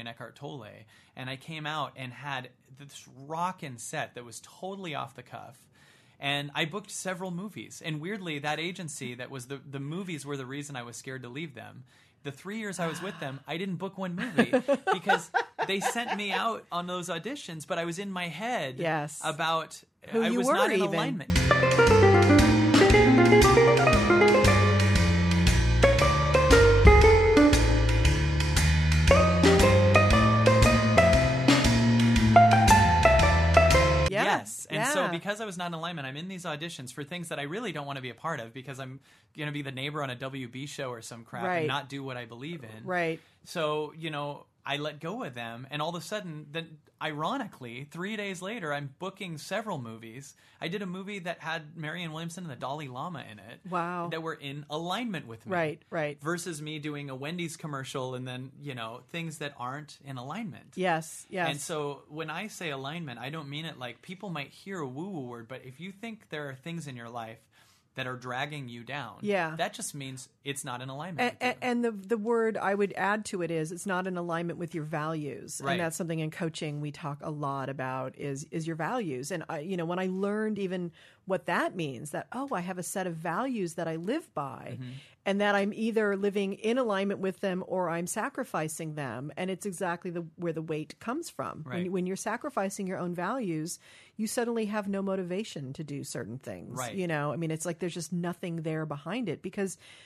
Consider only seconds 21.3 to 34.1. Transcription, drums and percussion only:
21.36 kick soft
21.36 hi-hat pedal medium
21.36 ride medium
21.71 ride soft
21.87 kick soft
21.87 ride medium
22.22 ride soft
22.38 kick soft
22.38 hi-hat pedal medium
22.38 ride medium
22.74 snare medium
22.74 ride soft
22.90 kick soft
22.90 ride medium
23.25 ride soft
23.41 kick soft
23.41 hi-hat pedal medium
23.41 ride medium
23.77 ride soft
23.93 kick soft
23.93 ride medium
24.28 ride soft
24.44 kick soft
24.44 hi-hat pedal medium
24.44 ride medium
24.80 ride soft
24.95 kick soft
24.95 ride medium
25.31 ride soft
25.47 kick soft
25.47 hi-hat pedal medium
25.47 ride medium
25.83 ride medium
25.98 kick soft
25.98 ride medium
26.34 ride soft
26.50 kick soft
26.50 snare soft
26.50 hi-hat pedal medium
26.50 ride medium
26.85 kick medium
26.85 ride medium
27.01 kick soft
27.01 ride medium
27.37 ride soft
27.53 kick soft
27.53 hi-hat pedal medium
27.53 ride medium
27.89 ride soft
28.05 kick soft
28.05 ride medium
28.40 ride soft
28.56 kick soft
28.56 hi-hat pedal medium
28.56 ride medium
28.92 ride medium
29.07 kick soft
29.07 ride medium
29.43 snare soft
29.43 ride soft
29.59 kick soft
29.59 hi-hat pedal medium
29.59 ride medium
29.94 ride soft
30.10 kick soft
30.10 ride medium
30.46 ride soft
30.62 kick soft
30.62 hi-hat pedal medium
30.62 ride medium
30.98 ride medium
31.13 kick soft
31.13 ride medium
31.48 snare medium
31.48 ride soft
31.64 kick soft
31.64 hi-hat pedal medium
31.64 ride medium
32.00 ride soft
32.16 kick soft
32.16 ride medium
32.51 ride soft
32.68 kick soft
32.68 hi-hat pedal medium
32.68 ride medium
33.03 ride medium
33.19 kick soft
33.19 ride medium
33.54 ride soft
33.70 kick soft
33.70 hi-hat pedal medium
33.70 ride medium

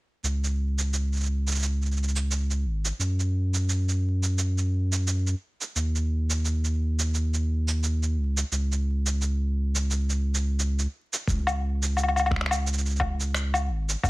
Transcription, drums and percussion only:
0.24 shaker soft
0.44 shaker soft
0.78 shaker medium
0.93 shaker soft
1.13 shaker soft
1.15 shaker soft
1.16 shaker soft
1.20 shaker soft
1.23 shaker soft
1.25 shaker soft
1.47 shaker medium
1.51 shaker soft
1.55 shaker soft
1.59 shaker soft
1.62 shaker soft
1.82 shaker soft
1.85 shaker soft
1.92 shaker soft
1.97 shaker soft
2.03 shaker soft
2.08 shaker soft
2.16 shaker medium
2.31 shaker soft
2.50 shaker soft
2.85 shaker medium
3.00 shaker soft
3.19 shaker soft
3.54 shaker medium
3.69 shaker soft
3.89 shaker soft
4.23 shaker medium
4.38 shaker soft
4.58 shaker soft
4.92 shaker medium
5.07 shaker medium
5.27 shaker soft
5.61 shaker medium
5.76 shaker soft
5.95 shaker soft
6.30 shaker medium
6.45 shaker soft
6.64 shaker soft
6.99 shaker medium
7.14 shaker soft
7.34 shaker soft
7.68 shaker medium
7.83 shaker medium
8.03 shaker soft
8.37 shaker medium
8.52 shaker medium
8.72 shaker soft
9.06 shaker medium
9.21 shaker soft
9.75 shaker medium
9.91 shaker medium
10.10 shaker soft
10.34 shaker medium
10.59 shaker medium
10.79 shaker soft
11.13 shaker medium
11.28 kick loud
11.28 shaker soft
11.47 low woodblock medium
11.47 shaker soft
11.82 shaker medium
11.97 low woodblock soft
11.97 shaker medium
12.03 low woodblock soft
12.08 low woodblock soft
12.16 low woodblock soft
12.16 shaker soft
12.19 low woodblock medium
12.26 low woodblock medium
12.31 finger snap soft
12.31 kick medium
12.36 finger snap soft
12.41 finger snap soft
12.46 finger snap medium
12.51 low woodblock medium
12.51 shaker medium
12.67 shaker soft
12.73 shaker soft
12.78 shaker soft
12.86 shaker soft
12.89 shaker soft
12.96 shaker soft
13.00 kick loud
13.00 low woodblock medium
13.20 shaker medium
13.34 finger snap medium
13.34 shaker medium
13.54 low woodblock medium
13.54 shaker soft
13.89 shaker medium
14.03 kick loud
14.03 low woodblock medium
14.03 shaker medium

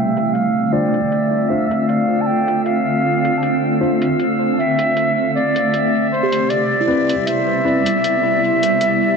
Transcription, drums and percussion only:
0.17 closed hi-hat soft
0.35 closed hi-hat soft
0.94 closed hi-hat soft
1.12 closed hi-hat soft
1.71 closed hi-hat soft
1.89 closed hi-hat soft
2.48 closed hi-hat soft
2.66 closed hi-hat soft
3.25 closed hi-hat soft
3.43 closed hi-hat soft
4.02 closed hi-hat soft
4.20 closed hi-hat soft
4.79 closed hi-hat soft
4.97 closed hi-hat soft
5.56 closed hi-hat soft
5.74 closed hi-hat soft
6.32 closed hi-hat soft
6.50 closed hi-hat soft
7.09 closed hi-hat soft
7.27 closed hi-hat soft
7.86 closed hi-hat soft
8.04 closed hi-hat soft
8.63 closed hi-hat soft
8.81 closed hi-hat soft

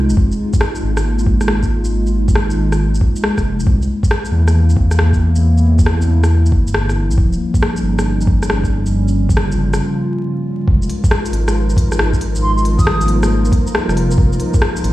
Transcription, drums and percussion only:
0.10 shaker medium
0.17 kick loud
0.32 shaker soft
0.53 kick loud
0.53 shaker medium
0.61 cross-stick loud
0.76 shaker soft
0.97 cross-stick medium
0.97 shaker medium
1.19 shaker soft
1.26 kick loud
1.41 cross-stick soft
1.41 shaker medium
1.48 cross-stick loud
1.63 kick medium
1.63 shaker soft
1.85 shaker medium
2.07 shaker soft
2.28 kick loud
2.28 shaker soft
2.35 cross-stick loud
2.50 shaker soft
2.72 cross-stick medium
2.72 shaker medium
2.94 shaker soft
3.01 kick loud
3.16 shaker medium
3.24 cross-stick loud
3.38 kick medium
3.38 cross-stick soft
3.38 shaker soft
3.60 shaker medium
3.67 kick loud
3.82 shaker soft
4.03 kick loud
4.03 shaker medium
4.11 cross-stick loud
4.25 shaker soft
4.48 cross-stick medium
4.48 shaker medium
4.70 shaker soft
4.77 kick loud
4.91 cross-stick soft
4.91 shaker medium
4.99 cross-stick loud
5.13 kick medium
5.13 shaker soft
5.35 shaker medium
5.58 shaker soft
5.79 kick loud
5.79 shaker soft
5.86 cross-stick loud
6.02 shaker soft
6.24 cross-stick medium
6.24 shaker medium
6.46 shaker soft
6.52 kick loud
6.67 shaker soft
6.74 cross-stick loud
6.89 cross-stick soft
6.89 shaker soft
7.11 shaker medium
7.18 kick loud
7.33 shaker soft
7.54 kick medium
7.54 shaker medium
7.63 cross-stick medium
7.76 shaker soft
7.99 cross-stick medium
7.99 shaker medium
8.21 shaker soft
8.27 kick loud
8.43 cross-stick medium
8.43 shaker medium
8.50 cross-stick loud
8.64 kick medium
8.64 shaker soft
8.86 shaker medium
9.08 shaker soft
9.29 kick loud
9.29 shaker medium
9.37 cross-stick loud
9.52 shaker soft
9.74 cross-stick medium
9.74 shaker medium
10.68 kick loud
10.82 shaker soft
10.90 open hi-hat medium
11.04 kick loud
11.04 shaker medium
11.11 cross-stick loud
11.26 open hi-hat soft
11.26 shaker soft
11.33 open hi-hat medium
11.48 cross-stick medium
11.48 shaker medium
11.70 shaker soft
11.77 kick loud
11.77 open hi-hat medium
11.92 cross-stick medium
11.92 shaker medium
11.99 cross-stick loud
12.13 kick medium
12.13 shaker soft
12.21 open hi-hat medium
12.35 shaker medium
12.58 shaker soft
12.65 open hi-hat medium
12.79 kick loud
12.79 shaker medium
12.87 cross-stick loud
13.01 open hi-hat soft
13.01 shaker soft
13.08 open hi-hat medium
13.23 cross-stick medium
13.23 shaker medium
13.45 shaker soft
13.52 kick loud
13.52 open hi-hat medium
13.67 shaker medium
13.75 cross-stick loud
13.89 cross-stick medium
13.89 shaker soft
13.97 open hi-hat medium
14.11 shaker medium
14.18 kick loud
14.33 shaker soft
14.40 open hi-hat medium
14.54 kick loud
14.54 shaker medium
14.62 cross-stick loud
14.77 open hi-hat soft
14.77 shaker soft
14.84 open hi-hat medium

